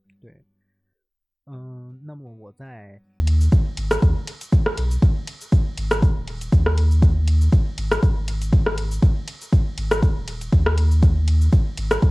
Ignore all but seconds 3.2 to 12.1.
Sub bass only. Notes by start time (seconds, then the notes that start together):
Already playing: D#2
3.52 G#1
3.77 G#1
4.02 D#2
4.77 B1
5.02 G#1
5.52 G#1
5.78 G#1
6.02 D#1
6.52 D#2
7.52 G#1
7.77 G#1
8.02 G#1
9.02 G#1
9.52 G#1
9.77 G#1
10.02 D#1
10.52 D#2
11.52 G#1
11.78 G#1
12.02 D#1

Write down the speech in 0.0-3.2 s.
对，嗯，那么我在